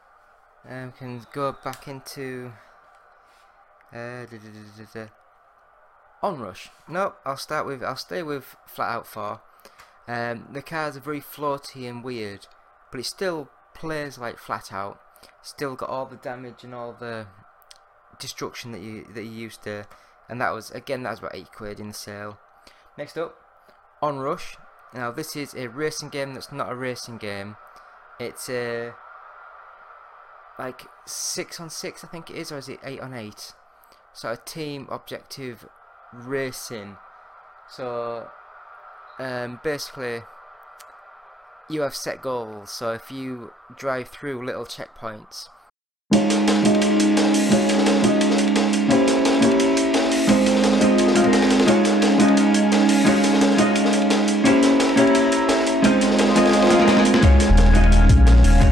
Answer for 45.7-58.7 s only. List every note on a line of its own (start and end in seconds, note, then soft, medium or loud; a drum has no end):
46.11 46.62 G#3 medium
46.11 50.25 C#4 medium
46.11 46.63 D#4 medium
46.11 48.87 D#4 medium
46.11 46.63 F4 medium
46.11 46.64 F#4 medium
46.11 46.64 C#5 loud
46.11 48.87 F5 medium
46.11 48.87 G#5 medium
46.11 closed hi-hat medium
46.11 ride medium
46.30 snare soft
46.30 closed hi-hat medium
46.30 ride medium
46.48 snare loud
46.48 closed hi-hat medium
46.48 ride medium
46.56 ride soft
46.63 47.49 G#3 medium
46.63 47.49 D#4 medium
46.63 47.50 F4 medium
46.63 47.50 F#4 medium
46.63 47.50 D#5 loud
46.63 closed hi-hat medium
46.63 ride medium
46.75 ride soft
46.82 closed hi-hat medium
46.82 ride medium
47.00 closed hi-hat medium
47.00 ride medium
47.17 snare loud
47.17 closed hi-hat medium
47.17 ride medium
47.26 snare soft
47.34 closed hi-hat medium
47.34 open hi-hat medium
47.50 48.01 G#3 medium
47.50 48.01 D#4 medium
47.50 48.02 F4 medium
47.50 48.02 F#4 medium
47.50 48.03 C#5 loud
47.50 closed hi-hat medium
47.50 ride medium
47.69 snare soft
47.69 closed hi-hat medium
47.69 ride medium
47.78 snare medium
47.86 snare loud
47.86 closed hi-hat medium
47.86 ride medium
47.95 snare soft
48.02 48.88 G#3 medium
48.02 48.88 D#4 medium
48.02 48.88 F4 medium
48.02 48.89 F#4 medium
48.02 48.89 D#5 loud
48.02 closed hi-hat medium
48.02 ride medium
48.21 closed hi-hat medium
48.21 ride medium
48.30 snare medium
48.38 closed hi-hat medium
48.38 ride medium
48.48 ride soft
48.56 snare loud
48.56 closed hi-hat medium
48.56 ride medium
48.73 closed hi-hat medium
48.73 ride medium
48.89 49.40 A#3 medium
48.89 49.40 C#4 medium
48.89 49.40 E4 medium
48.89 49.41 G4 medium
48.89 49.41 C5 loud
48.89 50.28 E5 medium
48.89 50.28 A#5 medium
48.89 closed hi-hat medium
48.89 ride medium
49.08 snare soft
49.08 closed hi-hat medium
49.08 ride medium
49.25 snare loud
49.25 closed hi-hat medium
49.25 ride medium
49.34 ride soft
49.41 50.26 A#3 medium
49.41 50.27 C#4 medium
49.41 50.27 E4 medium
49.41 50.28 G4 medium
49.41 50.28 C#5 loud
49.41 closed hi-hat medium
49.41 ride medium
49.51 ride soft
49.60 closed hi-hat medium
49.60 ride medium
49.77 closed hi-hat medium
49.77 ride medium
49.94 snare loud
49.94 closed hi-hat medium
49.94 ride medium
50.03 snare soft
50.12 closed hi-hat medium
50.12 open hi-hat medium
50.27 50.78 G#3 medium
50.27 50.79 C4 medium
50.27 50.79 D#4 medium
50.27 51.66 F4 medium
50.27 50.80 F4 medium
50.27 51.66 C5 medium
50.27 50.80 C5 loud
50.27 51.66 D#5 medium
50.27 54.41 G#5 medium
50.27 closed hi-hat medium
50.27 ride medium
50.46 snare soft
50.46 closed hi-hat medium
50.46 ride medium
50.55 snare medium
50.63 snare loud
50.63 closed hi-hat medium
50.63 ride medium
50.72 snare medium
50.80 51.14 G#3 medium
50.80 51.14 C4 medium
50.80 51.14 D#4 medium
50.80 51.14 F4 medium
50.80 51.15 D#5 medium
50.80 closed hi-hat medium
50.80 ride medium
50.98 closed hi-hat medium
50.98 ride medium
51.07 snare medium
51.15 51.22 G#3 medium
51.15 51.22 C4 medium
51.15 51.23 D#4 medium
51.15 51.23 F4 medium
51.15 51.23 F5 medium
51.15 closed hi-hat medium
51.15 ride medium
51.23 51.65 G#3 medium
51.23 51.65 C4 medium
51.23 51.66 D#4 medium
51.23 51.66 F4 medium
51.23 51.67 A#4 medium
51.23 ride soft
51.33 snare loud
51.33 closed hi-hat medium
51.33 ride medium
51.42 snare medium
51.42 ride medium
51.50 snare medium
51.50 closed hi-hat medium
51.50 ride medium
51.59 snare loud
51.59 ride medium
51.66 52.17 G#3 loud
51.66 55.80 C#4 medium
51.66 52.17 D#4 medium
51.66 54.43 D#4 medium
51.66 52.18 F4 medium
51.66 52.18 F#4 medium
51.66 52.19 C#5 loud
51.66 54.43 F5 medium
51.66 closed hi-hat medium
51.66 ride medium
51.85 snare soft
51.85 closed hi-hat medium
51.85 ride medium
52.02 snare loud
52.02 closed hi-hat medium
52.02 ride medium
52.12 ride soft
52.18 53.04 G#3 medium
52.18 53.04 D#4 medium
52.18 53.05 F4 medium
52.18 53.05 F#4 medium
52.18 53.05 D#5 loud
52.18 closed hi-hat medium
52.18 ride medium
52.28 ride soft
52.37 closed hi-hat medium
52.37 ride medium
52.54 closed hi-hat medium
52.54 ride medium
52.72 snare loud
52.72 closed hi-hat medium
52.72 ride medium
52.80 snare soft
52.89 closed hi-hat medium
52.89 open hi-hat medium
53.05 53.56 G#3 medium
53.05 53.56 D#4 medium
53.05 53.57 F4 medium
53.05 53.57 F#4 medium
53.05 53.57 C#5 loud
53.05 closed hi-hat medium
53.05 ride medium
53.23 snare soft
53.23 closed hi-hat medium
53.23 ride medium
53.33 snare medium
53.41 snare loud
53.41 closed hi-hat medium
53.41 ride medium
53.50 snare medium
53.57 54.42 G#3 medium
53.57 54.43 D#4 medium
53.57 54.43 F4 medium
53.57 54.44 F#4 medium
53.57 54.44 D#5 loud
53.57 closed hi-hat medium
53.57 ride medium
53.75 closed hi-hat medium
53.75 ride medium
53.85 snare medium
53.93 closed hi-hat medium
53.93 ride medium
54.02 ride soft
54.10 snare loud
54.10 closed hi-hat medium
54.10 ride medium
54.28 closed hi-hat medium
54.28 ride medium
54.44 54.95 A#3 medium
54.44 54.95 C#4 medium
54.44 54.95 E4 medium
54.44 54.96 G4 medium
54.44 54.96 C5 loud
54.44 55.83 E5 medium
54.44 55.83 A#5 medium
54.44 closed hi-hat medium
54.44 ride medium
54.63 snare medium
54.63 closed hi-hat medium
54.63 ride medium
54.80 snare loud
54.80 closed hi-hat medium
54.80 ride medium
54.89 ride soft
54.96 55.81 A#3 medium
54.96 55.82 C#4 medium
54.96 55.82 E4 medium
54.96 55.83 G4 medium
54.96 55.83 C#5 loud
54.96 closed hi-hat medium
54.96 ride medium
55.07 ride soft
55.15 closed hi-hat medium
55.15 ride medium
55.32 closed hi-hat medium
55.32 ride medium
55.49 snare loud
55.49 closed hi-hat medium
55.49 ride medium
55.59 snare soft
55.67 closed hi-hat medium
55.67 ride medium
55.82 56.33 G#3 medium
55.82 56.34 C4 medium
55.82 56.34 D#4 medium
55.82 57.21 F4 medium
55.82 56.34 F4 medium
55.82 57.21 C5 medium
55.82 56.35 C5 loud
55.82 57.21 D#5 medium
55.82 58.72 G#5 medium
55.82 closed hi-hat medium
55.82 ride medium
56.01 snare soft
56.01 closed hi-hat medium
56.01 ride medium
56.11 snare soft
56.19 snare loud
56.19 closed hi-hat medium
56.19 ride medium
56.28 snare medium
56.35 56.69 G#3 medium
56.35 56.69 C4 medium
56.35 56.69 D#4 medium
56.35 56.69 F4 medium
56.35 56.70 D#5 medium
56.35 snare loud
56.35 closed hi-hat medium
56.35 ride medium
56.45 snare medium
56.45 ride medium
56.49 snare medium
56.49 ride medium
56.53 snare loud
56.53 closed hi-hat medium
56.53 ride medium
56.53 swell medium
56.62 snare medium
56.62 ride medium
56.67 56.77 G#3 medium
56.67 snare medium
56.67 ride medium
56.70 56.77 C4 medium
56.70 56.78 D#4 medium
56.70 56.78 F4 medium
56.70 56.78 F5 medium
56.70 snare medium
56.70 closed hi-hat medium
56.70 ride medium
56.78 57.20 G#3 medium
56.78 57.20 C4 medium
56.78 57.21 D#4 medium
56.78 57.21 F4 medium
56.78 57.22 A#4 medium
56.78 snare medium
56.78 ride soft
56.87 snare loud
56.87 snare medium
56.87 closed hi-hat medium
56.87 ride medium
56.97 snare medium
57.05 closed hi-hat medium
57.05 ride medium
57.14 snare medium
57.21 57.72 G#3 medium
57.21 58.72 C#4 medium
57.21 57.72 D#4 medium
57.21 57.73 F4 medium
57.21 57.73 F#4 medium
57.21 57.74 C#5 loud
57.21 58.72 F5 medium
57.21 kick loud
57.21 closed hi-hat medium
57.21 ride medium
57.40 snare soft
57.40 closed hi-hat medium
57.40 ride medium
57.49 58.08 D#1 medium
57.57 snare loud
57.57 closed hi-hat medium
57.57 ride medium
57.66 ride soft
57.73 58.58 G#3 medium
57.73 58.59 D#4 medium
57.73 58.60 F4 medium
57.73 58.60 F#4 medium
57.73 58.60 D#5 loud
57.73 closed hi-hat medium
57.73 ride medium
57.83 ride soft
57.92 closed hi-hat medium
57.92 ride medium
58.09 58.43 A#1 medium
58.09 kick loud
58.09 closed hi-hat loud
58.09 ride medium
58.26 snare loud
58.26 closed hi-hat medium
58.26 ride medium
58.36 snare soft
58.44 58.72 D#1 loud
58.44 closed hi-hat medium
58.44 open hi-hat medium
58.60 58.72 G#3 medium
58.60 58.72 D#4 medium
58.60 58.72 F4 medium
58.60 58.72 F#4 medium
58.60 58.72 C#5 loud
58.60 kick loud
58.60 closed hi-hat medium
58.60 ride medium